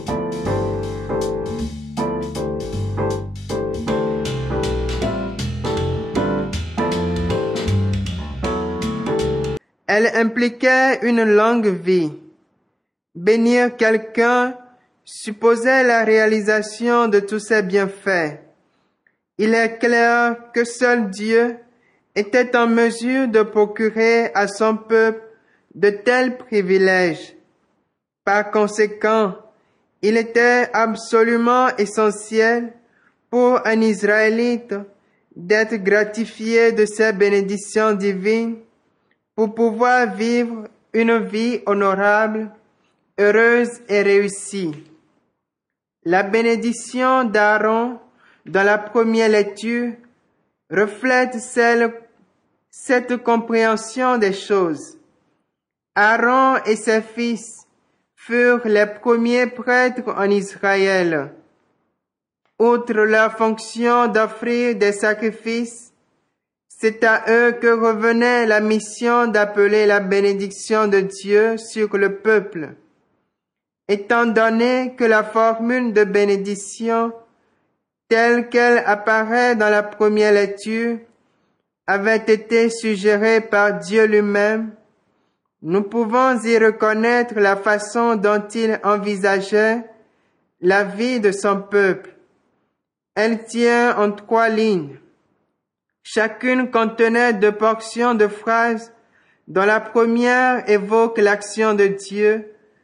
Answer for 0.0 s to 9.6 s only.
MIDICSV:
0, 0, Header, 1, 5, 480
1, 0, Start_track
1, 0, Tempo, 380228
1, 566, Time_signature, 3, 2, 24, 8
1, 12084, End_track
2, 0, Start_track
2, 0, Title_t, "Grand piano"
2, 0, Program_c, 0, 0
2, 102, Note_on_c, 0, 53, 50
2, 102, Note_on_c, 0, 59, 48
2, 109, Note_on_c, 0, 64, 45
2, 112, Note_on_c, 0, 69, 46
2, 112, Note_on_c, 0, 74, 58
2, 580, Note_on_c, 0, 52, 62
2, 580, Note_on_c, 0, 57, 57
2, 583, Note_on_c, 0, 62, 58
2, 585, Note_on_c, 0, 67, 60
2, 593, Note_on_c, 0, 72, 68
2, 827, Note_off_c, 0, 53, 0
2, 827, Note_off_c, 0, 59, 0
2, 831, Note_off_c, 0, 64, 0
2, 832, Note_off_c, 0, 69, 0
2, 832, Note_off_c, 0, 74, 0
2, 1306, Note_off_c, 0, 52, 0
2, 1306, Note_off_c, 0, 57, 0
2, 1307, Note_off_c, 0, 62, 0
2, 1309, Note_off_c, 0, 67, 0
2, 1313, Note_off_c, 0, 72, 0
2, 1378, Note_on_c, 0, 52, 61
2, 1382, Note_on_c, 0, 57, 56
2, 1384, Note_on_c, 0, 62, 53
2, 1387, Note_on_c, 0, 72, 63
2, 1390, Note_on_c, 0, 67, 52
2, 1982, Note_off_c, 0, 52, 0
2, 1984, Note_off_c, 0, 57, 0
2, 1985, Note_off_c, 0, 62, 0
2, 1987, Note_off_c, 0, 72, 0
2, 1988, Note_off_c, 0, 67, 0
2, 2492, Note_on_c, 0, 53, 52
2, 2500, Note_on_c, 0, 59, 50
2, 2507, Note_on_c, 0, 64, 46
2, 2507, Note_on_c, 0, 69, 48
2, 2513, Note_on_c, 0, 74, 56
2, 2774, Note_off_c, 0, 53, 0
2, 2778, Note_off_c, 0, 59, 0
2, 2782, Note_off_c, 0, 64, 0
2, 2782, Note_off_c, 0, 69, 0
2, 2785, Note_off_c, 0, 74, 0
2, 2973, Note_on_c, 0, 52, 49
2, 2973, Note_on_c, 0, 57, 44
2, 2976, Note_on_c, 0, 62, 45
2, 2977, Note_on_c, 0, 67, 43
2, 2984, Note_on_c, 0, 72, 52
2, 3703, Note_off_c, 0, 52, 0
2, 3703, Note_off_c, 0, 57, 0
2, 3705, Note_off_c, 0, 62, 0
2, 3706, Note_off_c, 0, 67, 0
2, 3709, Note_off_c, 0, 72, 0
2, 3754, Note_on_c, 0, 52, 65
2, 3757, Note_on_c, 0, 57, 61
2, 3762, Note_on_c, 0, 62, 56
2, 3765, Note_on_c, 0, 67, 58
2, 3769, Note_on_c, 0, 72, 68
2, 3906, Note_off_c, 0, 52, 0
2, 3908, Note_off_c, 0, 57, 0
2, 3911, Note_off_c, 0, 62, 0
2, 3912, Note_off_c, 0, 67, 0
2, 3914, Note_off_c, 0, 72, 0
2, 4411, Note_on_c, 0, 57, 45
2, 4414, Note_on_c, 0, 52, 50
2, 4415, Note_on_c, 0, 62, 43
2, 4423, Note_on_c, 0, 67, 45
2, 4425, Note_on_c, 0, 72, 53
2, 4694, Note_off_c, 0, 57, 0
2, 4695, Note_off_c, 0, 52, 0
2, 4696, Note_off_c, 0, 62, 0
2, 4700, Note_off_c, 0, 67, 0
2, 4701, Note_off_c, 0, 72, 0
2, 4887, Note_on_c, 0, 52, 61
2, 4889, Note_on_c, 0, 57, 62
2, 4894, Note_on_c, 0, 67, 58
2, 4897, Note_on_c, 0, 62, 60
2, 4900, Note_on_c, 0, 72, 77
2, 5620, Note_off_c, 0, 52, 0
2, 5621, Note_off_c, 0, 57, 0
2, 5623, Note_off_c, 0, 67, 0
2, 5625, Note_off_c, 0, 62, 0
2, 5626, Note_off_c, 0, 72, 0
2, 5682, Note_on_c, 0, 52, 59
2, 5689, Note_on_c, 0, 57, 51
2, 5690, Note_on_c, 0, 62, 55
2, 5698, Note_on_c, 0, 67, 60
2, 5700, Note_on_c, 0, 71, 65
2, 6294, Note_off_c, 0, 52, 0
2, 6298, Note_off_c, 0, 57, 0
2, 6298, Note_off_c, 0, 62, 0
2, 6302, Note_off_c, 0, 67, 0
2, 6303, Note_off_c, 0, 71, 0
2, 6330, Note_on_c, 0, 55, 60
2, 6334, Note_on_c, 0, 60, 52
2, 6335, Note_on_c, 0, 65, 60
2, 6338, Note_on_c, 0, 71, 55
2, 6345, Note_on_c, 0, 76, 72
2, 6613, Note_off_c, 0, 55, 0
2, 6615, Note_off_c, 0, 60, 0
2, 6615, Note_off_c, 0, 65, 0
2, 6617, Note_off_c, 0, 71, 0
2, 6621, Note_off_c, 0, 76, 0
2, 7119, Note_on_c, 0, 57, 56
2, 7120, Note_on_c, 0, 52, 62
2, 7129, Note_on_c, 0, 62, 53
2, 7129, Note_on_c, 0, 67, 57
2, 7134, Note_on_c, 0, 69, 65
2, 7732, Note_off_c, 0, 52, 0
2, 7732, Note_off_c, 0, 57, 0
2, 7737, Note_off_c, 0, 62, 0
2, 7737, Note_off_c, 0, 67, 0
2, 7739, Note_off_c, 0, 69, 0
2, 7770, Note_on_c, 0, 50, 71
2, 7774, Note_on_c, 0, 60, 64
2, 7775, Note_on_c, 0, 55, 74
2, 7781, Note_on_c, 0, 65, 65
2, 7782, Note_on_c, 0, 71, 82
2, 8052, Note_off_c, 0, 50, 0
2, 8054, Note_off_c, 0, 60, 0
2, 8055, Note_off_c, 0, 55, 0
2, 8058, Note_off_c, 0, 65, 0
2, 8059, Note_off_c, 0, 71, 0
2, 8553, Note_on_c, 0, 53, 64
2, 8562, Note_on_c, 0, 59, 66
2, 8569, Note_on_c, 0, 64, 58
2, 8569, Note_on_c, 0, 69, 63
2, 8577, Note_on_c, 0, 74, 70
2, 9169, Note_off_c, 0, 53, 0
2, 9173, Note_off_c, 0, 59, 0
2, 9176, Note_off_c, 0, 64, 0
2, 9177, Note_off_c, 0, 69, 0
2, 9180, Note_off_c, 0, 74, 0
2, 9205, Note_on_c, 0, 52, 60
2, 9211, Note_on_c, 0, 62, 52
2, 9214, Note_on_c, 0, 57, 53
2, 9217, Note_on_c, 0, 67, 55
2, 9218, Note_on_c, 0, 72, 69
2, 9937, Note_off_c, 0, 52, 0
2, 9941, Note_off_c, 0, 62, 0
2, 9942, Note_off_c, 0, 57, 0
2, 9944, Note_off_c, 0, 67, 0
2, 9944, Note_off_c, 0, 72, 0
2, 10638, Note_on_c, 0, 54, 61
2, 10644, Note_on_c, 0, 59, 56
2, 10648, Note_on_c, 0, 64, 53
2, 10653, Note_on_c, 0, 69, 52
2, 10654, Note_on_c, 0, 73, 69
2, 11373, Note_off_c, 0, 54, 0
2, 11376, Note_off_c, 0, 59, 0
2, 11379, Note_off_c, 0, 64, 0
2, 11381, Note_off_c, 0, 69, 0
2, 11381, Note_off_c, 0, 73, 0
2, 11444, Note_on_c, 0, 52, 62
2, 11446, Note_on_c, 0, 62, 55
2, 11448, Note_on_c, 0, 57, 59
2, 11450, Note_on_c, 0, 67, 55
2, 11460, Note_on_c, 0, 69, 65
2, 12053, Note_off_c, 0, 52, 0
2, 12053, Note_off_c, 0, 62, 0
2, 12055, Note_off_c, 0, 57, 0
2, 12056, Note_off_c, 0, 67, 0
2, 12060, Note_off_c, 0, 69, 0
2, 12084, End_track
3, 0, Start_track
3, 0, Title_t, "Upright bass"
3, 0, Program_c, 1, 32
3, 83, Note_on_c, 1, 38, 66
3, 531, Note_off_c, 1, 38, 0
3, 566, Note_on_c, 1, 31, 78
3, 1792, Note_off_c, 1, 31, 0
3, 1847, Note_on_c, 1, 30, 63
3, 1998, Note_off_c, 1, 30, 0
3, 2007, Note_on_c, 1, 38, 74
3, 3233, Note_off_c, 1, 38, 0
3, 3292, Note_on_c, 1, 33, 59
3, 3441, Note_off_c, 1, 33, 0
3, 3447, Note_on_c, 1, 31, 82
3, 4673, Note_off_c, 1, 31, 0
3, 4718, Note_on_c, 1, 39, 57
3, 4870, Note_off_c, 1, 39, 0
3, 4877, Note_on_c, 1, 38, 79
3, 5348, Note_off_c, 1, 38, 0
3, 5366, Note_on_c, 1, 36, 84
3, 5832, Note_off_c, 1, 36, 0
3, 5844, Note_on_c, 1, 35, 81
3, 6311, Note_off_c, 1, 35, 0
3, 6327, Note_on_c, 1, 33, 75
3, 6790, Note_off_c, 1, 33, 0
3, 6797, Note_on_c, 1, 28, 94
3, 7267, Note_off_c, 1, 28, 0
3, 7279, Note_on_c, 1, 29, 85
3, 7576, Note_off_c, 1, 29, 0
3, 7751, Note_on_c, 1, 33, 78
3, 8224, Note_off_c, 1, 33, 0
3, 8238, Note_on_c, 1, 40, 96
3, 8707, Note_off_c, 1, 40, 0
3, 8720, Note_on_c, 1, 41, 87
3, 9188, Note_off_c, 1, 41, 0
3, 9198, Note_on_c, 1, 45, 82
3, 9667, Note_off_c, 1, 45, 0
3, 9679, Note_on_c, 1, 43, 89
3, 10147, Note_off_c, 1, 43, 0
3, 10168, Note_on_c, 1, 41, 83
3, 10324, Note_off_c, 1, 41, 0
3, 10324, Note_on_c, 1, 38, 55
3, 10477, Note_off_c, 1, 38, 0
3, 10485, Note_on_c, 1, 36, 60
3, 10634, Note_off_c, 1, 36, 0
3, 10643, Note_on_c, 1, 40, 74
3, 11109, Note_off_c, 1, 40, 0
3, 11121, Note_on_c, 1, 38, 88
3, 11416, Note_off_c, 1, 38, 0
3, 11605, Note_on_c, 1, 37, 86
3, 12069, Note_off_c, 1, 37, 0
3, 12084, End_track
4, 0, Start_track
4, 0, Title_t, "Muted upright bass strokes"
4, 7588, Note_on_c, 9, 29, 37
4, 7715, Note_off_c, 9, 29, 0
4, 11438, Note_on_c, 9, 29, 37
4, 11564, Note_off_c, 9, 29, 0
4, 12084, End_track
5, 0, Start_track
5, 0, Title_t, "Drums"
5, 82, Note_on_c, 9, 42, 45
5, 208, Note_off_c, 9, 42, 0
5, 402, Note_on_c, 9, 46, 36
5, 528, Note_off_c, 9, 46, 0
5, 570, Note_on_c, 9, 46, 39
5, 696, Note_off_c, 9, 46, 0
5, 1049, Note_on_c, 9, 46, 39
5, 1175, Note_off_c, 9, 46, 0
5, 1531, Note_on_c, 9, 42, 47
5, 1658, Note_off_c, 9, 42, 0
5, 1839, Note_on_c, 9, 46, 34
5, 1966, Note_off_c, 9, 46, 0
5, 2001, Note_on_c, 9, 46, 40
5, 2127, Note_off_c, 9, 46, 0
5, 2483, Note_on_c, 9, 42, 45
5, 2610, Note_off_c, 9, 42, 0
5, 2807, Note_on_c, 9, 46, 30
5, 2933, Note_off_c, 9, 46, 0
5, 2964, Note_on_c, 9, 42, 48
5, 3091, Note_off_c, 9, 42, 0
5, 3284, Note_on_c, 9, 46, 35
5, 3410, Note_off_c, 9, 46, 0
5, 3439, Note_on_c, 9, 46, 39
5, 3565, Note_off_c, 9, 46, 0
5, 3918, Note_on_c, 9, 42, 41
5, 4044, Note_off_c, 9, 42, 0
5, 4235, Note_on_c, 9, 46, 31
5, 4361, Note_off_c, 9, 46, 0
5, 4408, Note_on_c, 9, 42, 48
5, 4534, Note_off_c, 9, 42, 0
5, 4724, Note_on_c, 9, 46, 33
5, 4850, Note_off_c, 9, 46, 0
5, 4895, Note_on_c, 9, 51, 56
5, 5021, Note_off_c, 9, 51, 0
5, 5367, Note_on_c, 9, 44, 57
5, 5367, Note_on_c, 9, 51, 65
5, 5493, Note_off_c, 9, 44, 0
5, 5493, Note_off_c, 9, 51, 0
5, 5848, Note_on_c, 9, 44, 53
5, 5848, Note_on_c, 9, 51, 64
5, 5975, Note_off_c, 9, 44, 0
5, 5975, Note_off_c, 9, 51, 0
5, 6170, Note_on_c, 9, 51, 46
5, 6174, Note_on_c, 9, 38, 37
5, 6296, Note_off_c, 9, 51, 0
5, 6300, Note_off_c, 9, 38, 0
5, 6333, Note_on_c, 9, 51, 60
5, 6459, Note_off_c, 9, 51, 0
5, 6801, Note_on_c, 9, 44, 59
5, 6801, Note_on_c, 9, 51, 66
5, 6927, Note_off_c, 9, 44, 0
5, 6927, Note_off_c, 9, 51, 0
5, 7126, Note_on_c, 9, 51, 43
5, 7130, Note_on_c, 9, 38, 41
5, 7252, Note_off_c, 9, 51, 0
5, 7256, Note_off_c, 9, 38, 0
5, 7282, Note_on_c, 9, 51, 56
5, 7408, Note_off_c, 9, 51, 0
5, 7766, Note_on_c, 9, 51, 56
5, 7892, Note_off_c, 9, 51, 0
5, 8243, Note_on_c, 9, 44, 49
5, 8243, Note_on_c, 9, 51, 67
5, 8370, Note_off_c, 9, 44, 0
5, 8370, Note_off_c, 9, 51, 0
5, 8559, Note_on_c, 9, 51, 45
5, 8685, Note_off_c, 9, 51, 0
5, 8730, Note_on_c, 9, 44, 58
5, 8730, Note_on_c, 9, 51, 63
5, 8856, Note_off_c, 9, 44, 0
5, 8856, Note_off_c, 9, 51, 0
5, 9040, Note_on_c, 9, 36, 62
5, 9041, Note_on_c, 9, 51, 46
5, 9166, Note_off_c, 9, 36, 0
5, 9167, Note_off_c, 9, 51, 0
5, 9215, Note_on_c, 9, 51, 60
5, 9341, Note_off_c, 9, 51, 0
5, 9529, Note_on_c, 9, 38, 59
5, 9656, Note_off_c, 9, 38, 0
5, 9691, Note_on_c, 9, 44, 53
5, 9691, Note_on_c, 9, 51, 61
5, 9817, Note_off_c, 9, 44, 0
5, 9817, Note_off_c, 9, 51, 0
5, 10004, Note_on_c, 9, 36, 58
5, 10014, Note_on_c, 9, 51, 47
5, 10131, Note_off_c, 9, 36, 0
5, 10141, Note_off_c, 9, 51, 0
5, 10178, Note_on_c, 9, 51, 64
5, 10304, Note_off_c, 9, 51, 0
5, 10657, Note_on_c, 9, 51, 64
5, 10784, Note_off_c, 9, 51, 0
5, 11132, Note_on_c, 9, 44, 47
5, 11132, Note_on_c, 9, 51, 62
5, 11259, Note_off_c, 9, 44, 0
5, 11259, Note_off_c, 9, 51, 0
5, 11440, Note_on_c, 9, 51, 42
5, 11566, Note_off_c, 9, 51, 0
5, 11600, Note_on_c, 9, 44, 60
5, 11600, Note_on_c, 9, 51, 62
5, 11727, Note_off_c, 9, 44, 0
5, 11727, Note_off_c, 9, 51, 0
5, 11919, Note_on_c, 9, 51, 46
5, 12045, Note_off_c, 9, 51, 0
5, 12084, End_track
0, 0, End_of_file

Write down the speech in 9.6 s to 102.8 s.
elle impliquait une longue vie. Bénir quelqu'un supposait la réalisation de tous ses bienfaits. Il est clair que seul Dieu était en mesure de procurer à son peuple de tels privilèges. Par conséquent, il était absolument essentiel pour un Israélite d'être gratifié de ces bénédictions divines pour pouvoir vivre une vie honorable, heureuse et réussie. La bénédiction d'Aaron dans la première lecture reflète cette compréhension des choses. Aaron et ses fils furent les premiers prêtres en Israël. Outre leur fonction d'offrir des sacrifices, c'est à eux que revenait la mission d'appeler la bénédiction de Dieu sur le peuple. Étant donné que la formule de bénédiction telle qu'elle apparaît dans la première lecture avait été suggérée par Dieu lui-même, nous pouvons y reconnaître la façon dont il envisageait la vie de son peuple. Elle tient en trois lignes. Chacune contenait deux portions de phrases dont la première évoque l'action de Dieu,